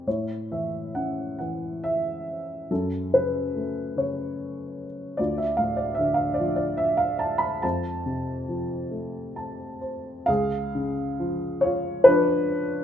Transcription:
0.07 2.67 A2 soft
0.07 1.36 E4 soft
0.07 0.53 C#5 soft
0.51 1.39 E3 soft
0.51 0.97 E5 soft
0.95 2.67 C#4 soft
0.95 1.36 F#5 soft
1.39 2.67 E3 soft
1.39 1.84 F#5 soft
1.84 2.73 E5 medium
2.70 5.15 F#2 soft
2.70 3.95 C#4 soft
2.70 3.11 A4 soft
3.13 3.95 C#3 soft
3.13 4.00 B4 medium
3.55 5.14 A3 soft
3.97 5.15 C#3 soft
3.97 4.85 C#5 medium
5.17 7.59 D2 soft
5.17 6.36 F4 soft
5.17 5.38 D5 medium
5.38 5.59 E5 medium
5.57 7.18 A2 soft
5.57 5.78 F5 medium
5.77 5.98 D5 medium
5.95 6.18 E5 medium
5.99 7.60 D3 soft
6.14 6.38 F5 medium
6.34 6.55 D5 medium
6.40 7.60 F3 soft
6.56 6.79 D5 medium
6.77 7.00 E5 medium
6.97 7.21 F5 medium
7.19 7.42 A5 medium
7.38 7.62 B5 medium
7.62 10.24 F2 soft
7.62 9.78 C5 soft
7.62 9.35 A5 medium
8.06 9.78 C3 soft
8.48 10.24 F3 soft
8.91 10.24 A3 soft
9.36 9.79 A5 soft
9.81 10.25 C5 soft
10.26 12.84 C#2 medium
10.26 11.59 G#4 medium
10.26 11.66 F5 medium
10.75 12.45 C#3 soft
11.19 12.04 F3 soft
11.61 12.04 F4 medium
11.61 12.06 C#5 medium
12.04 12.84 F3 soft
12.04 12.84 D4 medium
12.04 12.84 B4 medium

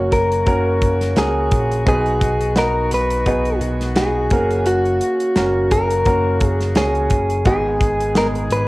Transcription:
0.00 0.43 F#1 medium
0.00 1.83 C#3 medium
0.00 0.46 A#3 medium
0.00 1.83 A#3 medium
0.00 0.46 C#4 medium
0.00 0.15 F#4 medium
0.00 0.47 F#4 medium
0.00 7.29 F#4 medium
0.00 0.47 A#4 medium
0.00 0.34 C#5 medium
0.12 1.18 A#4 medium
0.12 kick medium
0.12 closed hi-hat medium
0.32 closed hi-hat soft
0.46 1.13 F#1 loud
0.46 1.04 A#3 medium
0.46 1.04 C#4 medium
0.46 1.04 F#4 medium
0.46 1.04 A#4 medium
0.46 kick medium
0.46 closed hi-hat medium
0.81 kick medium
0.81 closed hi-hat medium
1.01 snare soft
1.01 closed hi-hat soft
1.16 1.49 C#2 medium
1.16 1.74 A#3 medium
1.16 1.74 C#4 medium
1.16 1.74 F#4 medium
1.16 1.83 G#4 medium
1.16 1.74 A#4 medium
1.16 snare medium
1.16 closed hi-hat medium
1.51 1.84 A#1 medium
1.51 kick medium
1.51 closed hi-hat medium
1.71 closed hi-hat soft
1.86 2.87 B1 medium
1.86 2.87 B2 medium
1.86 4.29 D#3 medium
1.86 2.43 B3 medium
1.86 4.29 B3 medium
1.86 2.44 D#4 medium
1.86 2.44 F#4 medium
1.86 2.53 G#4 loud
1.86 2.44 B4 medium
1.86 kick loud
1.86 closed hi-hat medium
2.06 closed hi-hat soft
2.21 kick medium
2.21 closed hi-hat medium
2.41 closed hi-hat soft
2.56 3.13 B3 medium
2.56 3.13 D#4 medium
2.56 3.14 F#4 medium
2.56 2.90 A#4 loud
2.56 3.14 D#5 medium
2.56 snare medium
2.56 closed hi-hat medium
2.91 3.57 B1 medium
2.91 3.59 B4 medium
2.91 closed hi-hat medium
3.10 closed hi-hat medium
3.26 3.83 B3 medium
3.26 3.84 D#4 medium
3.26 3.84 F#4 medium
3.26 3.84 G#4 medium
3.26 kick medium
3.26 closed hi-hat medium
3.45 closed hi-hat soft
3.61 4.27 B1 medium
3.61 closed hi-hat medium
3.81 snare soft
3.81 closed hi-hat soft
3.96 4.31 B3 medium
3.96 4.31 D#4 medium
3.96 4.31 F#4 medium
3.96 4.69 G#4 medium
3.96 4.32 G#4 medium
3.96 snare loud
3.96 closed hi-hat medium
4.31 4.97 F#1 medium
4.31 7.29 C#3 medium
4.31 5.17 A#3 medium
4.31 7.29 A#3 medium
4.31 5.17 C#4 medium
4.31 5.17 F#4 medium
4.31 5.18 A#4 medium
4.31 kick medium
4.31 closed hi-hat medium
4.51 closed hi-hat soft
4.66 5.74 F#4 medium
4.66 closed hi-hat medium
4.86 closed hi-hat soft
5.01 closed hi-hat medium
5.20 closed hi-hat soft
5.36 6.02 F#1 medium
5.36 5.93 A#3 medium
5.36 5.93 C#4 medium
5.36 5.94 F#4 medium
5.36 5.94 A#4 medium
5.36 snare medium
5.36 closed hi-hat medium
5.71 6.47 A#4 medium
5.71 kick medium
5.71 closed hi-hat medium
5.90 closed hi-hat soft
6.05 6.72 F#1 loud
6.05 6.63 A#3 medium
6.05 6.63 C#4 medium
6.05 6.63 F#4 medium
6.05 6.64 A#4 medium
6.05 kick medium
6.05 closed hi-hat medium
6.41 kick medium
6.41 closed hi-hat medium
6.47 6.77 G#4 medium
6.60 snare soft
6.60 closed hi-hat soft
6.75 7.08 C#2 medium
6.75 7.33 A#3 medium
6.75 7.33 C#4 medium
6.75 7.33 F#4 medium
6.75 7.46 G#4 medium
6.75 7.34 C#5 medium
6.75 snare loud
6.75 closed hi-hat medium
6.95 closed hi-hat soft
7.10 7.43 F#1 loud
7.10 kick medium
7.10 closed hi-hat medium
7.30 closed hi-hat soft
7.45 8.47 G#1 medium
7.45 8.47 G#2 medium
7.45 8.67 D#3 medium
7.45 8.03 G#3 medium
7.45 8.03 B3 medium
7.45 8.67 B3 medium
7.45 8.03 D#4 medium
7.45 8.67 G#4 medium
7.45 8.03 G#4 medium
7.45 8.17 G#4 medium
7.45 kick loud
7.45 closed hi-hat medium
7.81 kick medium
7.81 closed hi-hat medium
8.00 closed hi-hat soft
8.15 8.67 G#3 medium
8.15 8.67 B3 medium
8.15 8.67 D#4 medium
8.15 8.67 G#4 medium
8.15 8.27 A#4 medium
8.15 snare medium
8.15 closed hi-hat medium
8.35 closed hi-hat soft
8.50 8.67 G#1 medium
8.50 8.67 B4 medium
8.50 closed hi-hat medium

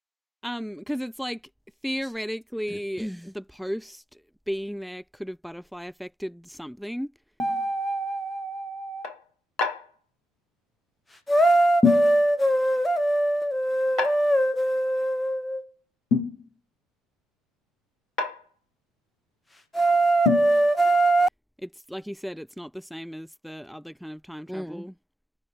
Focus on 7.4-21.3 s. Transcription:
7.40 9.01 G5 medium
9.05 taiko rim soft
9.61 taiko rim medium
11.28 11.79 F5 medium
11.83 12.34 D5 medium
11.83 taiko high medium
12.39 12.87 C5 medium
12.85 12.98 F5 medium
12.97 13.42 D5 medium
13.42 13.53 D5 soft
13.51 14.07 C5 medium
13.98 taiko rim medium
14.05 14.37 D5 medium
14.37 14.55 C5 medium
14.56 15.57 C5 medium
16.11 taiko high medium
18.18 taiko rim soft
19.75 20.28 F5 medium
20.26 20.76 D5 loud
20.26 taiko high medium
20.77 21.28 F5 medium

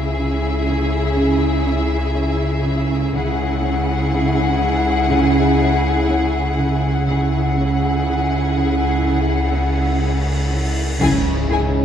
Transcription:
0.00 3.10 C#2 medium
0.00 3.10 C#2 soft
0.00 3.11 C#3 soft
0.00 3.10 E4 soft
0.00 3.11 G#4 soft
0.00 3.11 E5 soft
0.20 0.49 C#3 soft
0.70 0.99 C#3 soft
1.19 1.48 C#3 medium
1.68 1.97 C#4 soft
2.16 2.46 C#4 soft
2.66 2.95 C#3 soft
3.13 7.03 C#2 medium
3.13 7.04 C#2 medium
3.13 3.44 C#3 medium
3.13 7.04 C#3 medium
3.13 7.04 E4 medium
3.13 7.05 G#4 medium
3.13 7.04 F#5 medium
3.64 3.93 C#4 soft
4.13 4.43 C#3 soft
4.62 4.91 C#3 soft
5.11 5.41 C#3 medium
5.61 5.90 C#4 soft
6.09 6.39 C#4 soft
6.59 6.89 C#3 soft
7.07 10.77 C#2 soft
7.07 10.98 C#2 medium
7.07 10.77 C#3 soft
7.07 7.38 C#3 soft
7.07 10.77 E4 soft
7.07 10.78 G#4 soft
7.07 10.77 F#5 soft
7.07 cymbal swell soft
7.57 7.87 C#4 soft
8.06 8.36 C#3 soft
8.56 8.85 C#3 soft
9.04 9.34 C#3 soft
9.54 9.84 C#4 soft
10.02 10.32 C#4 soft
10.53 10.82 C#3 soft
11.00 11.85 C#2 medium
11.00 11.85 G#2 medium
11.00 11.85 C#3 medium
11.00 11.31 C#3 medium
11.00 11.85 G#3 medium
11.00 11.85 C#4 medium
11.00 11.85 E4 medium
11.00 11.10 E4 soft
11.00 11.09 G#4 soft
11.00 11.10 G#5 soft
11.00 impact medium
11.49 11.79 C#3 soft
11.49 11.57 E4 soft
11.49 11.58 G#4 soft
11.49 11.60 G#5 soft

